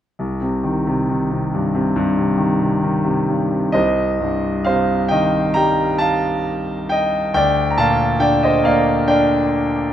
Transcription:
0.19 3.70 C2 soft
0.41 0.85 C3 soft
0.64 1.08 D#3 soft
0.87 1.30 C3 soft
1.09 2.36 D#3 soft
1.31 1.73 C3 soft
1.54 1.94 G2 soft
1.74 2.16 C3 soft
1.96 3.27 G2 medium
2.17 2.59 C3 soft
2.38 2.81 D#3 soft
2.61 3.03 C3 soft
2.82 3.72 D#3 soft
3.04 3.49 C3 soft
3.28 3.73 G2 soft
3.51 3.74 C3 soft
3.72 7.30 C2 soft
3.72 4.63 C5 soft
3.72 4.69 D#5 medium
4.20 5.96 G2 soft
4.64 6.42 C3 soft
4.64 5.08 C5 soft
4.64 5.07 F5 medium
5.08 6.86 D#3 soft
5.08 5.53 D#5 medium
5.08 5.51 G5 medium
5.54 7.30 G3 soft
5.54 5.97 G5 medium
5.54 5.96 A#5 medium
5.98 6.86 F5 medium
5.98 6.85 A5 medium
6.89 7.32 D#5 medium
6.89 7.31 G5 medium
7.34 9.93 D2 medium
7.34 7.69 D5 medium
7.34 7.68 G5 medium
7.71 7.77 A#5 medium
7.78 9.47 A#2 soft
7.78 8.18 F5 medium
7.78 8.22 A5 medium
8.20 9.90 D3 soft
8.20 8.41 D5 medium
8.20 8.40 G5 medium
8.43 8.64 C5 soft
8.43 8.65 D#5 medium
8.63 9.93 A#3 soft
8.63 9.06 D5 medium
8.63 9.09 F5 medium
9.07 9.93 D4 soft
9.07 9.93 D5 soft
9.07 9.93 G5 medium

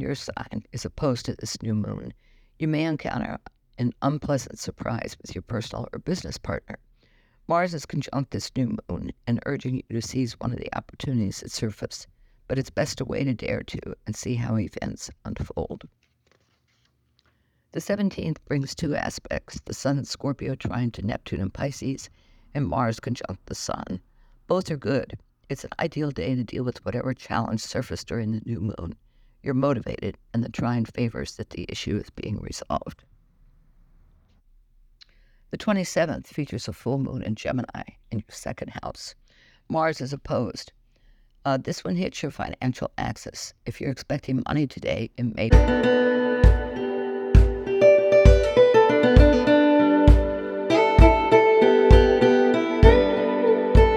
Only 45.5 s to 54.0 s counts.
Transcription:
45.52 46.08 E2 medium
45.52 45.68 D4 loud
45.52 kick medium
45.68 45.82 B3 medium
45.83 46.44 B3 loud
46.44 46.99 E2 medium
46.44 kick medium
46.76 47.66 G4 soft
47.35 47.90 E2 medium
47.35 kick medium
47.67 47.98 G4 soft
47.81 47.96 D5 medium
47.98 48.43 G4 soft
48.12 48.25 D5 medium
48.25 48.81 E2 medium
48.25 48.41 B4 loud
48.25 kick medium
48.43 48.58 A4 medium
48.57 48.72 B4 loud
48.74 48.88 A4 loud
48.89 49.03 D4 medium
49.03 49.18 B3 loud
49.16 49.72 E2 medium
49.16 49.32 D4 medium
49.16 kick medium
49.32 49.46 B3 loud
49.47 50.08 D4 loud
49.79 52.84 G3 soft
50.08 50.63 E2 medium
50.08 kick medium
50.70 50.74 E4 medium
50.70 51.00 A4 loud
50.98 51.54 E2 medium
50.98 51.05 E4 medium
50.98 51.31 A4 loud
50.98 kick medium
51.31 51.36 E4 medium
51.31 51.62 A4 loud
51.61 51.90 B3 medium
51.61 51.91 G4 medium
51.91 52.46 E2 medium
51.91 52.20 B3 medium
51.91 52.21 G4 loud
51.91 kick medium
52.21 52.52 B3 medium
52.21 52.52 G4 loud
52.54 52.83 E4 loud
52.83 53.38 E2 medium
52.83 53.97 G3 soft
52.83 53.97 B3 soft
52.83 53.16 D4 soft
52.83 53.49 B4 loud
52.83 kick medium
53.17 53.47 D4 soft
53.47 53.97 D4 soft
53.47 53.75 A4 loud
53.75 53.97 E2 medium
53.75 53.97 A4 medium
53.75 kick medium

